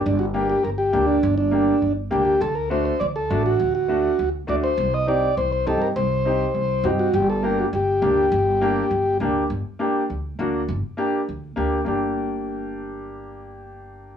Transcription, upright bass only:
\new Staff \with { instrumentName = "Upright bass" } { \clef bass \time 4/4 \key g \minor \tempo 4 = 203 g,,2 g,,4 d,4 | g,,2 g,,4 d,4 | d,2 d,4 a,,4 | d,2 d,4 d,4 |
c,2 c,4 g,4 | c,2 c,4 g,4 | g,,2 g,,4 d,4 | g,,2 g,,4 d,4 |
g,,8 r4. d,4 d,4 | g,,8 r4. d,4 d,4 | g,,1~ | g,,1 | }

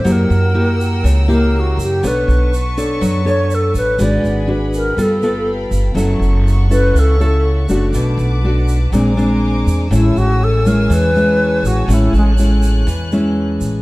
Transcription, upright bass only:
\new Staff \with { instrumentName = "Upright bass" } { \clef bass \time 4/4 \key a \major \tempo 4 = 122 fis,8 fis,4. cis,4. fis,8 | b,,8 b,,4. fis,4. a,,8 | gis,,8 gis,,4. g,,4. g,,8 | fis,,8 fis,,4. cis,4. fis,,8 |
b,,8 b,,4. bes,,4. e,8 | a,,8 a,,4. e,4. a,,8 | a,,8 a,,4. e,4. a,,8 | }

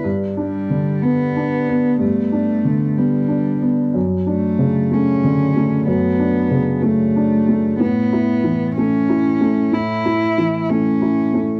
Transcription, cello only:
\new Staff \with { instrumentName = "Cello" } { \time 6/8 \key g \lydian \tempo 4. = 62 r8 g4 b4. | a4. g4. | r8 a4 cis'4. | b4. a4. |
b4. cis'4. | e'4. cis'4. | }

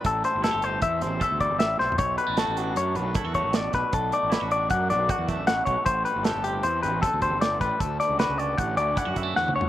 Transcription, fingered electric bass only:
\new Staff \with { instrumentName = "Fingered electric bass" } { \clef bass \time 5/4 \key a \mixolydian \tempo 4 = 155 a,,8 r16 g,,8 g,,8. e,8 a,,8 r16 d,8 g,,16 a,,8 b,,8 | b,,8 r16 a,,8 a,,8. fis,8 b,,8 r16 e,8 a,,8. b,,16 r16 | b,,8 r16 a,,8 a,,8. fis,8 b,,8 r16 e,8 a,,8. b,,16 r16 | a,,8 r16 g,,8 g,,8. e,8 a,,8 r16 d,8 g,,8. a,,16 r16 |
d,8 r16 cis,8 cis,8. a,,8 d,8 r16 fis,16 fis,8 e,8 d,8 | }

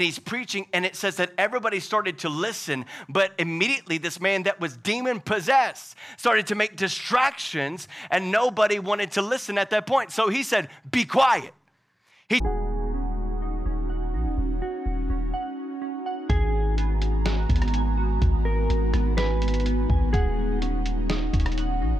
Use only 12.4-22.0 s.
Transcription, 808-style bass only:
\new Staff \with { instrumentName = "808-style bass" } { \clef bass \time 4/4 \key gis \minor \tempo 4 = 125 dis,,2~ dis,,8 dis,,4 ais,,16 dis,,16 | dis,,8 r8 dis,,8 dis,,8 r2 | gis,,2~ gis,,8 gis,,4. | gis,,4 gis,,8 gis,,2 gis,,8 |
dis,,2~ dis,,8 dis,,4 ais,,16 dis,,16 | }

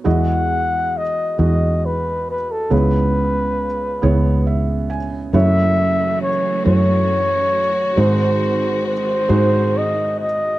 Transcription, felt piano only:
<<
  \new Staff \with { instrumentName = "Felt piano" } { \time 6/8 \key e \major \tempo 4. = 46 << { r2. | r2 e''8 gis''8 | r2. | r2. | } \\ { <gis e' fis' dis''>4 r8 <gis e' fis' dis''>4 r8 | <b e' gis' cis''>4 r8 <b e' gis' cis''>4 r8 | <a e' fis' cis''>4 r8 <a e' fis' cis''>4 r8 | <gis dis' fis' bis'>4 r8 <gis dis' fis' bis'>4 r8 | } >> }
  \new Staff \with { instrumentName = "Felt piano" } { \clef bass \time 6/8 \key e \major <e, e>2. | <cis, cis>2. | <fis,, fis,>2. | <gis,, gis,>2. | }
>>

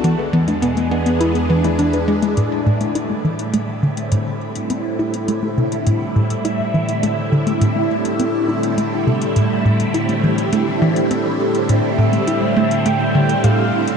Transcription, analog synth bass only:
\new Staff \with { instrumentName = "Analog synth bass" } { \clef bass \time 4/4 \key e \dorian \tempo 4 = 103 e8 e8 b8 b8 e'8 e8 d'8 gis8 | \key a \minor a,8 a,8 e'8 e8 a8 d8 a,8 r8 | c'8 e'8 a8 c8 a,8 a,8 e'8 e8 | a8 d8 a,8 r8 c'8 e'8 a8 c8 |
a,8 a,8 e'8 e8 a8 e8 c'8 r8 | a,8 a,8 e'8 a8 a8 d8 a,8 r8 | }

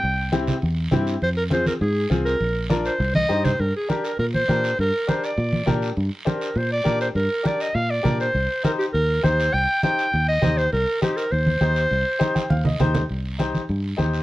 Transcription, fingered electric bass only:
\new Staff \with { instrumentName = "Fingered electric bass" } { \clef bass \time 4/4 \key c \minor \tempo 4 = 202 c,2 e,4 g,4 | f,2 aes,4 c,4 | bes,,2 c,4 g,4 | g,8 r4. bes,4 bes,4 |
g,8 r4. bes,4 bes,4 | g,8 r4. bes,4 bes,4 | g,8 r4. bes,4 bes,4 | c,8 r4. ees,4 ees,4 |
c,8 r4. ees,4 ees,4 | c,8 r4. ees,4 ees,4 | c,8 r4. ees,4 ees,4 | c,2 g,4 ees,4 | }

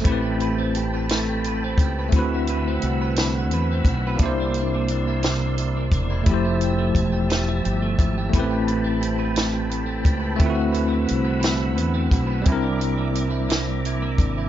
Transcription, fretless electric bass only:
\new Staff \with { instrumentName = "Fretless electric bass" } { \clef bass \time 6/8 \key a \minor \tempo 4. = 58 a,,2~ a,,8 cis,8 | d,4 c,4 e,8 b,,8 | c,2~ c,8 e,,8 | f,,4 e,,4 g,,8 gis,,8 |
a,,2~ a,,8 cis,8 | d,4 c,4 e,8 b,,8 | c,2~ c,8 gis,,8 | }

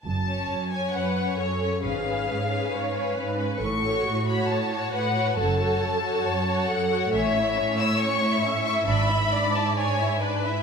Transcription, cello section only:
\new Staff \with { instrumentName = "Cello section" } { \clef bass \time 4/4 \key fis \minor \tempo 4 = 136 fis,4 fis,4 fis,4 fis,4 | gis,4 gis,4 gis,4 gis,4 | a,4 a,4 a,4 a,4 | fis,4 fis,4 fis,4 fis,4 |
\key a \major a,1 | gis,1 | }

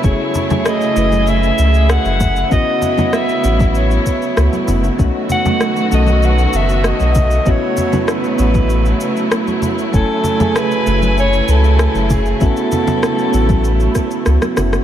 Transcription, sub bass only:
\new Staff \with { instrumentName = "Sub bass" } { \clef bass \time 4/4 \key a \lydian \tempo 4 = 97 fis,,16 r4 r16 fis,,4 cis,8 r16 fis,,8. | a,,16 r4 r16 a,,4 r8 cis,16 r16 fis,,16 r16 | b,,16 r4 r16 b,,4 fis,,8 r16 b,,8. | a,,16 r4 r16 a,,4 r4. |
fis,,16 r4 r16 fis,,4 cis,8 r16 fis,,8. | a,,16 r4 r16 a,,4 r8 cis,16 r16 fis,,16 r16 | }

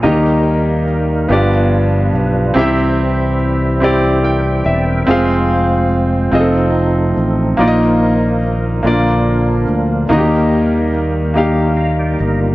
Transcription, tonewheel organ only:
\new Staff \with { instrumentName = "Tonewheel organ" } { \time 6/8 \key ees \major \tempo 4. = 48 << { r2. | r2 <e' bes' g''>16 <g' c''>16 <g' d''>16 <bes' e''>16~ | <bes' e''>16 r2 r8. | r2. |
r2 <f'' bes''>16 <d'' g''>16 <bes' ees''>16 <f' bes'>16 | } \\ { <g bes ees' aes' bes'>4. <g d' f' b'>4. | <c' e'>2. | <aes c' f' c''>4. <f c' ees' a'>4. | <f bes ees' bes'>4. <f bes d' bes'>4. |
<g bes ees' bes'>2. | } >> }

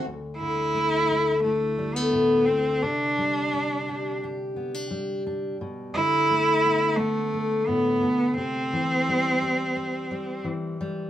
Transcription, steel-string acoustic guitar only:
\new Staff \with { instrumentName = "Steel-string acoustic guitar" } { \clef bass \time 4/4 \key c \lydian \tempo 4 = 86 << { r4 a8 a8 e'8 g16 a4~ a16 | r4 d'8 g'8 g'8 b16 d'8. d'8 | r4 a8 b8 b8 a4. | r4 g8 g'8 c'8 g4 g8 | } \\ { d,8 d2~ d8 a,8 r8 | c8 g2~ g8 g4 | b,8 d2~ d8 a,8 b,8 | c8 e2~ e8 e4 | } >> }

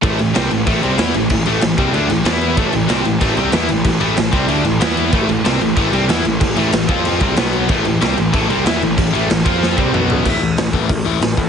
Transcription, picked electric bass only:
\new Staff \with { instrumentName = "Picked electric bass" } { \clef bass \time 4/4 \key a \minor \tempo 4 = 188 a,,8 a,,8 c,8 a,,8 a,,8 c,8 e,8 a,,8 | a,,8 a,,8 a,,8 c,8 d,8 a,,8 e,4 | a,,8 a,,8 c,8 a,,8 a,,8 c,8 e,8 a,,8 | a,,8 a,,8 a,,8 c,8 d,8 a,,8 e,4 |
a,,8 a,,8 c,8 a,,8 a,,8 c,8 e,8 a,,8 | a,,8 a,,8 a,,8 f,4 c,8 b,,4 | a,,8 a,,8 c,8 a,,8 a,,8 c,8 e,8 a,,8 | a,,8 a,,8 a,,8 f,4 c,8 b,,4 |
a,,8 a,,8 a,,8 a,,8 a,,8 a,,8 a,,8 a,8 | }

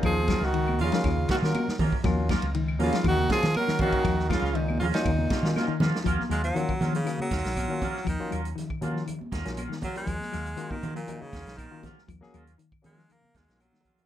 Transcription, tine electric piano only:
\new Staff \with { instrumentName = "Tine electric piano" } { \time 4/4 \key ees \minor \tempo 4 = 119 <ges bes des' ees'>16 r4 r16 <des' f'>16 <ges bes des' f'>16 r8. <ges bes des' f'>8 r8. | <ges bes des' f'>8 r4 <ges bes des' f'>16 r8. <ges bes des' f'>16 r8. <ges bes des' f''>8~ | <ges bes des' f''>16 r4 r16 <des' f'>16 <ges bes des' f'>16 r8. <ges bes des' f'>8 r8. | r4 <ges bes des' f'>16 r8. <ges bes des' aes'>8 r8. <ges bes des' f'>16 r8 |
r16 <ges bes des' f'>8 r8. <ges bes des' f'>8 r8. <ges bes des' f'>16 r8. <ges bes des' f'>16~ | <ges bes des' f'>16 r8. <ges bes des' f'>16 r8. <ges bes des' ees'>8 r8. <ges bes des' f'>16 r8 | r16 <ges bes des' aes'>8 r8. <ges bes des' aes'>8 r8. <ges bes des' f'>16 r8. <ges bes des' f'>16 | }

